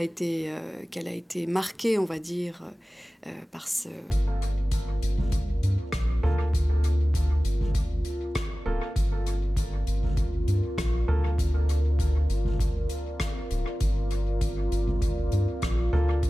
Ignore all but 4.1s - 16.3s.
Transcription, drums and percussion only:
4.11 kick loud
4.11 closed hi-hat medium
4.42 closed hi-hat soft
4.71 kick loud
4.71 closed hi-hat medium
5.02 closed hi-hat soft
5.18 mid tom medium
5.32 kick loud
5.32 closed hi-hat medium
5.63 closed hi-hat soft
5.92 kick loud
5.92 cross-stick medium
5.92 closed hi-hat medium
6.24 mid tom medium
6.54 kick loud
6.54 closed hi-hat medium
6.84 closed hi-hat soft
7.14 kick loud
7.14 closed hi-hat medium
7.45 closed hi-hat soft
7.61 mid tom medium
7.75 kick loud
7.75 closed hi-hat medium
8.05 closed hi-hat soft
8.35 kick loud
8.35 cross-stick medium
8.35 closed hi-hat medium
8.96 kick loud
8.96 closed hi-hat medium
9.26 closed hi-hat soft
9.57 kick loud
9.57 closed hi-hat medium
9.87 closed hi-hat soft
10.03 mid tom medium
10.17 kick loud
10.17 closed hi-hat medium
10.48 closed hi-hat soft
10.78 kick loud
10.78 cross-stick medium
10.78 closed hi-hat medium
11.09 mid tom medium
11.38 kick loud
11.38 closed hi-hat medium
11.69 closed hi-hat soft
11.99 kick loud
11.99 closed hi-hat medium
12.30 closed hi-hat soft
12.45 mid tom medium
12.60 kick loud
12.60 closed hi-hat medium
12.89 closed hi-hat soft
13.20 kick loud
13.20 cross-stick medium
13.20 closed hi-hat medium
13.51 closed hi-hat soft
13.80 kick loud
13.80 closed hi-hat medium
14.11 closed hi-hat soft
14.41 kick loud
14.41 closed hi-hat medium
14.72 closed hi-hat soft
14.87 mid tom medium
15.02 kick loud
15.02 closed hi-hat medium
15.32 closed hi-hat soft
15.62 kick loud
15.62 cross-stick medium
15.62 closed hi-hat medium
15.93 mid tom medium
16.23 kick loud
16.23 closed hi-hat medium

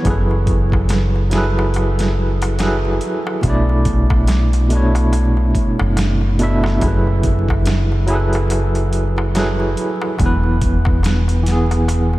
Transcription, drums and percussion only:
0.05 kick loud
0.05 closed hi-hat medium
0.05 darbuka tek medium
0.31 darbuka tek soft
0.47 kick medium
0.47 closed hi-hat medium
0.72 kick medium
0.72 darbuka tek medium
0.89 snare loud
0.89 closed hi-hat medium
0.89 darbuka tek medium
1.16 darbuka tek soft
1.31 snare loud
1.31 closed hi-hat medium
1.59 darbuka tek medium
1.74 closed hi-hat medium
1.74 darbuka tek medium
1.99 snare loud
1.99 closed hi-hat medium
1.99 darbuka tek soft
2.42 closed hi-hat medium
2.42 darbuka tek medium
2.59 snare loud
2.59 closed hi-hat medium
2.59 darbuka tek medium
2.85 darbuka tek soft
3.01 closed hi-hat medium
3.27 darbuka tek medium
3.43 kick loud
3.43 closed hi-hat medium
3.43 darbuka tek medium
3.69 darbuka tek soft
3.85 kick medium
3.85 closed hi-hat medium
4.10 kick medium
4.10 darbuka tek medium
4.27 snare loud
4.27 closed hi-hat medium
4.27 darbuka tek medium
4.53 closed hi-hat soft
4.53 darbuka tek soft
4.70 closed hi-hat medium
4.95 closed hi-hat soft
4.95 darbuka tek medium
5.13 closed hi-hat medium
5.13 darbuka tek medium
5.37 darbuka tek soft
5.55 kick medium
5.55 closed hi-hat medium
5.80 darbuka tek medium
5.97 snare loud
5.97 closed hi-hat medium
5.97 darbuka tek medium
6.21 darbuka tek soft
6.39 closed hi-hat medium
6.64 snare soft
6.64 darbuka tek medium
6.81 kick loud
6.81 closed hi-hat medium
6.81 darbuka tek medium
7.07 darbuka tek soft
7.23 kick medium
7.23 closed hi-hat medium
7.49 kick medium
7.49 darbuka tek medium
7.66 snare loud
7.66 closed hi-hat medium
7.66 darbuka tek medium
7.92 darbuka tek soft
8.08 closed hi-hat medium
8.33 closed hi-hat soft
8.33 darbuka tek medium
8.50 closed hi-hat medium
8.50 darbuka tek medium
8.75 closed hi-hat soft
8.75 darbuka tek soft
8.93 closed hi-hat medium
9.18 darbuka tek medium
9.35 snare loud
9.35 closed hi-hat medium
9.35 darbuka tek medium
9.60 darbuka tek soft
9.77 closed hi-hat medium
10.02 darbuka tek medium
10.18 kick loud
10.18 closed hi-hat medium
10.18 darbuka tek medium
10.44 darbuka tek soft
10.61 kick medium
10.61 closed hi-hat medium
10.85 kick medium
10.85 darbuka tek medium
11.03 snare loud
11.03 closed hi-hat medium
11.03 darbuka tek medium
11.28 closed hi-hat soft
11.28 darbuka tek soft
11.46 snare soft
11.46 closed hi-hat medium
11.71 closed hi-hat soft
11.71 darbuka tek medium
11.88 closed hi-hat medium
11.88 darbuka tek medium
12.13 darbuka tek soft

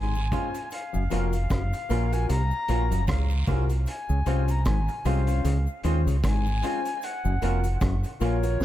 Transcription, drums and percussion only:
0.15 cabasa medium
0.31 kick medium
0.31 closed hi-hat medium
0.31 cabasa medium
0.54 closed hi-hat medium
0.54 cabasa medium
0.71 closed hi-hat medium
0.71 cabasa medium
0.94 cabasa medium
1.10 closed hi-hat medium
1.10 cabasa medium
1.33 closed hi-hat medium
1.33 cabasa medium
1.50 kick loud
1.50 cross-stick loud
1.50 closed hi-hat medium
1.50 cabasa medium
1.73 closed hi-hat medium
1.73 cabasa medium
1.90 closed hi-hat medium
1.90 cabasa medium
2.12 closed hi-hat medium
2.12 cabasa medium
2.29 closed hi-hat loud
2.29 cabasa medium
2.51 cabasa soft
2.68 closed hi-hat medium
2.68 cabasa medium
2.91 closed hi-hat medium
2.91 cabasa medium
3.07 kick loud
3.07 cross-stick loud
3.07 closed hi-hat loud
3.07 cabasa medium
3.07 long guiro medium
3.30 cabasa soft
3.47 kick medium
3.47 closed hi-hat medium
3.47 cabasa medium
3.69 closed hi-hat medium
3.69 cabasa medium
3.86 closed hi-hat medium
3.86 cabasa medium
4.09 cabasa medium
4.26 closed hi-hat medium
4.26 cabasa medium
4.48 closed hi-hat medium
4.48 cabasa medium
4.65 kick loud
4.65 cross-stick loud
4.65 closed hi-hat loud
4.65 cabasa medium
4.88 closed hi-hat medium
4.88 cabasa medium
5.05 closed hi-hat medium
5.05 cabasa medium
5.27 closed hi-hat medium
5.27 cabasa medium
5.44 closed hi-hat medium
5.44 cabasa medium
5.67 cabasa soft
5.83 closed hi-hat medium
5.83 cabasa medium
6.07 closed hi-hat medium
6.07 cabasa medium
6.24 kick loud
6.24 cross-stick loud
6.24 closed hi-hat loud
6.24 cabasa medium
6.24 long guiro medium
6.46 cabasa medium
6.63 closed hi-hat medium
6.63 cabasa soft
6.85 closed hi-hat medium
6.85 cabasa medium
7.02 closed hi-hat medium
7.02 cabasa medium
7.25 cabasa medium
7.42 closed hi-hat medium
7.42 cabasa medium
7.63 closed hi-hat medium
7.63 cabasa medium
7.81 kick loud
7.81 cross-stick loud
7.81 closed hi-hat loud
7.81 cabasa medium
8.03 closed hi-hat medium
8.03 cabasa medium
8.20 closed hi-hat medium
8.20 cabasa medium
8.43 closed hi-hat medium
8.43 cabasa medium
8.61 snare medium
8.61 cabasa medium

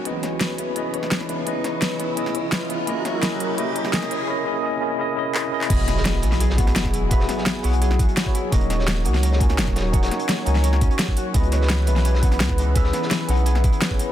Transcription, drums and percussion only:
0.05 closed hi-hat medium
0.23 snare soft
0.23 closed hi-hat medium
0.41 snare loud
0.41 closed hi-hat medium
0.58 closed hi-hat medium
0.76 closed hi-hat medium
0.94 closed hi-hat medium
1.03 snare soft
1.11 snare loud
1.11 closed hi-hat medium
1.20 snare soft
1.29 closed hi-hat medium
1.47 closed hi-hat medium
1.64 snare soft
1.64 closed hi-hat medium
1.82 snare loud
1.82 closed hi-hat medium
2.00 closed hi-hat medium
2.17 closed hi-hat medium
2.26 snare soft
2.35 closed hi-hat medium
2.52 snare loud
2.52 closed hi-hat medium
2.70 closed hi-hat medium
2.87 closed hi-hat loud
3.05 snare soft
3.05 closed hi-hat medium
3.23 snare loud
3.23 closed hi-hat loud
3.40 closed hi-hat medium
3.58 closed hi-hat loud
3.76 closed hi-hat medium
3.85 snare soft
3.93 snare loud
3.93 closed hi-hat loud
4.02 snare soft
4.11 closed hi-hat medium
5.35 clap loud
5.61 clap medium
5.70 kick loud
5.70 closed hi-hat medium
5.70 closed hi-hat loud
5.70 crash loud
5.79 closed hi-hat soft
5.88 snare soft
5.88 closed hi-hat medium
5.97 snare soft
6.05 snare loud
6.05 closed hi-hat medium
6.23 closed hi-hat medium
6.32 snare soft
6.32 closed hi-hat soft
6.40 closed hi-hat medium
6.40 closed hi-hat loud
6.50 snare medium
6.58 kick loud
6.58 closed hi-hat medium
6.67 snare soft
6.67 closed hi-hat soft
6.76 snare loud
6.76 closed hi-hat medium
6.76 closed hi-hat loud
6.85 kick medium
6.85 snare soft
6.93 closed hi-hat medium
7.11 kick loud
7.11 closed hi-hat medium
7.20 snare medium
7.29 snare soft
7.29 closed hi-hat medium
7.38 snare soft
7.46 snare loud
7.46 closed hi-hat medium
7.63 closed hi-hat medium
7.63 open hi-hat medium
7.73 closed hi-hat soft
7.82 closed hi-hat medium
7.91 snare soft
7.99 kick loud
7.99 closed hi-hat medium
8.09 closed hi-hat soft
8.17 snare loud
8.17 closed hi-hat medium
8.17 closed hi-hat loud
8.26 kick medium
8.35 closed hi-hat medium
8.52 kick loud
8.52 closed hi-hat medium
8.61 closed hi-hat soft
8.70 snare soft
8.70 closed hi-hat medium
8.79 snare soft
8.87 snare loud
8.87 closed hi-hat medium
9.05 closed hi-hat medium
9.14 snare soft
9.14 closed hi-hat soft
9.23 closed hi-hat medium
9.32 snare medium
9.40 kick loud
9.40 closed hi-hat medium
9.49 snare soft
9.49 closed hi-hat soft
9.58 snare loud
9.58 closed hi-hat medium
9.67 kick medium
9.67 snare soft
9.76 snare loud
9.76 closed hi-hat medium
9.93 kick loud
9.93 closed hi-hat medium
10.03 snare loud
10.03 closed hi-hat medium
10.11 snare soft
10.11 closed hi-hat medium
10.19 closed hi-hat medium
10.29 snare loud
10.29 closed hi-hat medium
10.46 closed hi-hat medium
10.55 snare soft
10.55 closed hi-hat soft
10.64 closed hi-hat medium
10.73 snare soft
10.81 kick loud
10.81 closed hi-hat medium
10.91 closed hi-hat soft
10.99 snare loud
10.99 closed hi-hat medium
11.08 kick medium
11.17 closed hi-hat medium
11.34 kick loud
11.34 closed hi-hat medium
11.43 closed hi-hat soft
11.52 snare soft
11.52 closed hi-hat medium
11.61 snare soft
11.70 snare loud
11.70 closed hi-hat medium
11.87 closed hi-hat medium
11.96 snare soft
11.96 closed hi-hat soft
12.05 closed hi-hat medium
12.14 snare medium
12.23 kick loud
12.23 closed hi-hat medium
12.31 snare soft
12.31 closed hi-hat soft
12.40 snare loud
12.40 closed hi-hat medium
12.49 kick medium
12.49 snare soft
12.58 closed hi-hat medium
12.76 kick loud
12.76 closed hi-hat medium
12.84 snare medium
12.93 snare soft
12.93 closed hi-hat medium
13.02 snare soft
13.11 snare loud
13.11 closed hi-hat medium
13.29 closed hi-hat medium
13.29 open hi-hat medium
13.37 closed hi-hat soft
13.46 closed hi-hat medium
13.55 snare soft
13.64 kick loud
13.64 closed hi-hat medium
13.73 closed hi-hat soft
13.82 snare loud
13.82 closed hi-hat medium
13.91 kick medium
13.99 closed hi-hat medium

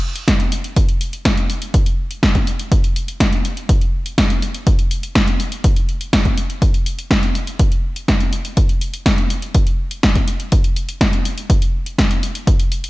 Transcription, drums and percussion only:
0.16 closed hi-hat soft
0.28 kick loud
0.28 snare loud
0.28 closed hi-hat medium
0.40 closed hi-hat soft
0.52 closed hi-hat medium
0.64 closed hi-hat soft
0.76 kick loud
0.76 closed hi-hat medium
0.89 closed hi-hat soft
1.01 closed hi-hat medium
1.13 closed hi-hat soft
1.25 kick loud
1.25 snare loud
1.25 closed hi-hat medium
1.37 closed hi-hat soft
1.50 closed hi-hat medium
1.62 closed hi-hat soft
1.74 kick loud
1.74 closed hi-hat medium
1.86 closed hi-hat soft
2.11 closed hi-hat soft
2.23 kick loud
2.23 snare loud
2.23 closed hi-hat medium
2.35 kick medium
2.35 closed hi-hat soft
2.47 closed hi-hat medium
2.59 closed hi-hat soft
2.72 kick loud
2.72 closed hi-hat medium
2.84 closed hi-hat soft
2.96 closed hi-hat medium
3.08 closed hi-hat soft
3.20 kick loud
3.20 snare loud
3.20 closed hi-hat medium
3.33 closed hi-hat soft
3.45 closed hi-hat medium
3.57 closed hi-hat soft
3.69 kick loud
3.69 closed hi-hat medium
3.81 closed hi-hat soft
4.06 closed hi-hat soft
4.18 kick loud
4.18 snare loud
4.18 closed hi-hat medium
4.30 closed hi-hat soft
4.42 closed hi-hat medium
4.54 closed hi-hat soft
4.67 kick loud
4.67 closed hi-hat medium
4.79 closed hi-hat soft
4.91 closed hi-hat medium
5.03 closed hi-hat soft
5.15 kick loud
5.15 snare loud
5.15 closed hi-hat medium
5.28 closed hi-hat soft
5.40 closed hi-hat medium
5.52 closed hi-hat soft
5.64 kick loud
5.64 closed hi-hat medium
5.76 closed hi-hat soft
5.89 closed hi-hat soft
6.01 closed hi-hat soft
6.13 kick loud
6.13 snare loud
6.13 closed hi-hat medium
6.25 kick medium
6.25 closed hi-hat soft
6.38 closed hi-hat medium
6.50 closed hi-hat soft
6.62 kick loud
6.62 closed hi-hat medium
6.74 closed hi-hat soft
6.86 closed hi-hat medium
6.99 closed hi-hat soft
7.11 kick loud
7.11 snare loud
7.11 closed hi-hat medium
7.23 closed hi-hat soft
7.35 closed hi-hat medium
7.47 closed hi-hat soft
7.59 kick loud
7.59 closed hi-hat medium
7.72 closed hi-hat soft
7.96 closed hi-hat soft
8.08 kick loud
8.08 snare loud
8.08 closed hi-hat medium
8.20 closed hi-hat soft
8.33 closed hi-hat medium
8.45 closed hi-hat soft
8.57 kick loud
8.57 closed hi-hat medium
8.69 closed hi-hat soft
8.81 closed hi-hat medium
8.94 closed hi-hat soft
9.06 kick loud
9.06 snare loud
9.06 closed hi-hat medium
9.18 closed hi-hat soft
9.30 closed hi-hat medium
9.42 closed hi-hat soft
9.55 kick loud
9.55 closed hi-hat medium
9.67 closed hi-hat soft
9.91 closed hi-hat soft
10.03 kick loud
10.03 snare loud
10.03 closed hi-hat medium
10.15 kick medium
10.15 closed hi-hat soft
10.28 closed hi-hat medium
10.40 closed hi-hat soft
10.52 kick loud
10.52 closed hi-hat medium
10.64 closed hi-hat soft
10.76 closed hi-hat medium
10.89 closed hi-hat soft
11.01 kick loud
11.01 snare loud
11.01 closed hi-hat medium
11.13 closed hi-hat soft
11.25 closed hi-hat medium
11.38 closed hi-hat soft
11.50 kick loud
11.50 closed hi-hat medium
11.62 closed hi-hat soft
11.86 closed hi-hat soft
11.98 kick loud
11.98 snare loud
11.98 closed hi-hat medium
12.11 closed hi-hat soft
12.23 closed hi-hat medium
12.35 closed hi-hat soft
12.47 kick loud
12.47 closed hi-hat medium
12.60 closed hi-hat soft
12.72 closed hi-hat medium
12.84 closed hi-hat soft

